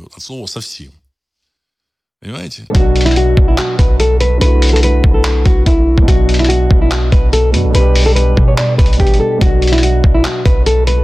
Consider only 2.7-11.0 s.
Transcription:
<<
  \new Staff \with { instrumentName = "Nylon-string guitar" } { \time 4/4 \key b \minor \tempo 4 = 144 fis'8. e'16 fis'8. e'16 fis'8 b'8 a'8 b'8 | b'8. a'16 b'8. a'8. fis'8 e'4 | fis'8. e'16 fis'8. e'16 fis'8 b'8 a'8 b'8 | b'8. a'16 b'8. cis''16 d''8 b'8 g'8 a'8 |
fis'8. e'16 fis'8. e'16 fis'8 b'8 a'8 b'8 | }
  \new Staff \with { instrumentName = "Grand piano" } { \time 4/4 \key b \minor <b, fis d' fis'>1 | <d a e' fis'>1 | <b, fis d' fis'>2.~ <b, fis d' fis'>8 <b, fis d' fis'>8 | <b, g d' g'>2. <b, g d' g'>4 |
<b, fis d' fis'>1 | }
  \new Staff \with { instrumentName = "808-style bass" } { \clef bass \time 4/4 \key b \minor b,,4. b,,8 r8 b,,4. | b,,4. b,,4 b,,8 b,,8. b,,16 | b,,4. b,,4 b,,4 fis,16 b,,16 | b,,4. b,4 b,,8 a,,8 r8 |
b,,4. b,,8 r8 b,,4. | }
  \new DrumStaff \with { instrumentName = "Drums" } \drummode { \time 4/4 <hh bd>8 hh32 hh32 hh32 hh32 hh8 bd8 <hc hh>8 <hh bd>8 hh8 hh8 | \tuplet 3/2 { hh16 r16 r16 <hh hho>16 hh16 hh16 } hh8 bd8 <hc hh>8 <hh bd>8 <hh bd>8. bd16 | <hh bd>8 hh32 hh32 hh32 hh32 hh8 bd8 <hc hh>8 <hh bd>8 hh8 hh8 | hh8 hho8 hh8 bd8 \tuplet 3/2 { <hc hh>16 r16 r16 <hh bd>16 hh16 hh16 <hh bd>16 hh16 hh16 r16 r16 r16 } |
<hh bd>8 hh32 hh32 hh32 hh32 hh8 bd8 <hc hh>8 <hh bd>8 hh8 hh8 | }
>>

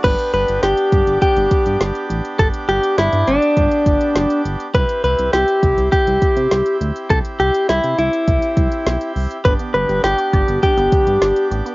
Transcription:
<<
  \new Staff \with { instrumentName = "Clean electric guitar" } { \time 4/4 \key g \major \tempo 4 = 102 b'8 b'8 g'4 g'4. r8 | a'8 g'8 e'8 d'2 r8 | b'8 b'8 g'4 g'4. r8 | a'8 g'8 e'8 e'2 r8 |
b'8 b'8 g'4 g'4. r8 | }
  \new Staff \with { instrumentName = "Accordion" } { \time 4/4 \key g \major << { g'1~ | g'1~ | g'1~ | g'1~ |
g'1 | } \\ { <b d'>1~ | <b d'>1 | <c' e'>1~ | <c' e'>1 |
<b d'>1 | } >> }
  \new Staff \with { instrumentName = "Synth arpeggio sound" } { \time 4/4 \key g \major r1 | r1 | r1 | r1 |
d16 b16 d16 g'16 r16 d''16 d''16 b16 d16 b16 d16 g'16 d''16 r16 g'16 b16 | }
  \new Staff \with { instrumentName = "Analog synth bass" } { \clef bass \time 4/4 \key g \major g,,16 r16 g,,16 g,,16 g,,16 r16 g,,16 g,,16 r16 g,,16 r16 g,16 g,,16 r16 a,,16 r16 | g,,16 r16 g,,16 r16 g,,16 g,16 g,,16 r16 g,,16 r16 g,,16 r16 fis,,16 r16 g,,16 r16 | c,16 r16 c,16 c,16 c,16 r16 c,16 c,16 r16 c,16 r16 c16 c,16 r16 d,16 r16 | c,16 r16 c,16 r16 c,16 c16 c,16 r16 c,16 r16 c,16 r16 b,,16 r16 c,16 r16 |
g,,16 r16 g,,16 g,,16 g,,16 r16 g,,16 g,,16 r16 g,,16 r16 g,16 g,,16 r16 a,,16 r16 | }
  \new DrumStaff \with { instrumentName = "Drums" } \drummode { \time 4/4 <cymc hh bd>16 hh16 hh16 hh16 <hh sn>16 hh16 <hh bd>16 hh16 <hh bd>16 hh16 <hh bd>16 hh16 <hh sn>16 hh16 hh16 hh16 | <hh bd>16 hh16 hh16 hh16 <hh sn>16 hh16 hh16 hh16 <hh bd>16 hh16 <hh bd>16 hh16 <hh sn>16 hh16 hh16 hh16 | <hh bd>16 hh16 hh16 hh16 <hh sn>16 hh16 <hh bd>16 hh16 <hh bd>16 hh16 <hh bd>16 hh16 <hh sn>16 hh16 hh16 hh16 | <hh bd>16 hh16 hh16 hh16 <hh sn>16 hh16 hh16 hh16 <hh bd>16 hh16 <hh bd>16 hh16 <hh sn>16 hh16 hho16 hh16 |
<hh bd>16 hh16 hh16 hh16 <hh sn>16 hh16 <hh bd>16 hh16 <hh bd>16 hh16 <hh bd>16 hh16 <hh sn>16 hh16 hh16 hh16 | }
>>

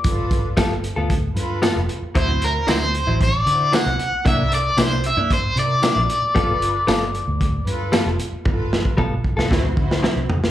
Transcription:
<<
  \new Staff \with { instrumentName = "Overdriven electric guitar" } { \time 4/4 \key g \mixolydian \tempo 4 = 114 d''4 r2. | c''8 bes'8 c''4 d''4 fis''4 | e''8 d''8 c''8 e''8 c''8 d''4.~ | d''2~ d''8 r4. |
r1 | }
  \new Staff \with { instrumentName = "String section" } { \time 4/4 \key g \mixolydian <f' a' b'>4 r4. <f' a' b'>8. r8. | <e' fis' c''>4 r4. <e' fis' c''>8. r8. | <e' bes' d''>4 r4. <e' bes' d''>8. r8. | <f' a' b'>4 r4. <f' a' b'>8. r8. |
<f' a' b'>4 r4 <e' fis' c''>8 <e' fis' c''>8. r8. | }
  \new Staff \with { instrumentName = "Clean electric guitar" } { \time 4/4 \key g \mixolydian r4 <g b f' a'>16 r8 <b f' a'>16 r4 <g b f' a'>16 r8. | <d fis c' e'>16 r8. <d fis c' e'>16 r8 <fis c' e'>16 r4 <d fis c' e'>16 r8. | <c bes d' e'>16 r8. <c bes d' e'>16 r8 <bes d' e'>16 r4 <c bes d' e'>16 r8. | <g b f' a'>16 r8. <g b f' a'>16 r4. r16 <g b f' a'>16 r8. |
r4 <g b f' a'>16 r8 <b f' a'>16 <d fis c' e'>16 r8. <d fis c' e'>16 r8. | }
  \new Staff \with { instrumentName = "Fingered electric bass" } { \clef bass \time 4/4 \key g \mixolydian g,,4 g,,8. d,8. g,8. f,,16 r8 | d,4 d,8. a,,8. d8. c,16 r8 | c,4 c,8. g,8. c8. bes,,16 r8 | g,,4 g,,8. d,8. g,8. f,,16 r8 |
g,,4 g,,8. c,16 d,8 d8. c,16 r8 | }
  \new DrumStaff \with { instrumentName = "Drums" } \drummode { \time 4/4 <hh bd>8 <hh bd>8 <hh bd sn tamb>8 hh8 <hh bd>8 hh8 <hh sn tamb>8 hh8 | <hh bd>8 hh8 <hh sn tamb>8 hh8 <hh bd>8 hh8 <hh sn tamb>8 hh8 | <hh bd>8 hh8 <hh sn tamb>8 hh8 <hh bd>8 hh8 <hh sn tamb>8 hh8 | <hh bd>8 hh8 <hh sn tamb>8 hh8 <hh bd>8 hh8 <hh sn tamb>8 hh8 |
<bd tommh>8 sn16 bd16 <bd toml>8 bd16 sn16 <bd sn>8 bd16 sn16 sn8 tomfh16 sn16 | }
>>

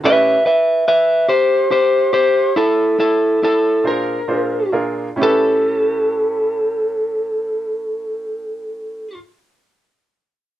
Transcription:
<<
  \new Staff \with { instrumentName = "Lead electric guitar" } { \time 12/8 \key a \mixolydian \tempo 4. = 44 <b' e''>8 <b' e''>8 <b' e''>8 <g' c''>8 <g' c''>8 <g' c''>8 <e' a'>8 <e' a'>8 <e' a'>8 bes'4 r8 | a'1. | }
  \new Staff \with { instrumentName = "Upright piano" } { \time 12/8 \key a \mixolydian <a, cis' e' g' b'>8 r1 <bes, d' f' aes' c''>8 <bes, d' f' aes' c''>8 <bes, d' f' aes' bes'>8 | <a, cis' e' g' b'>1. | }
>>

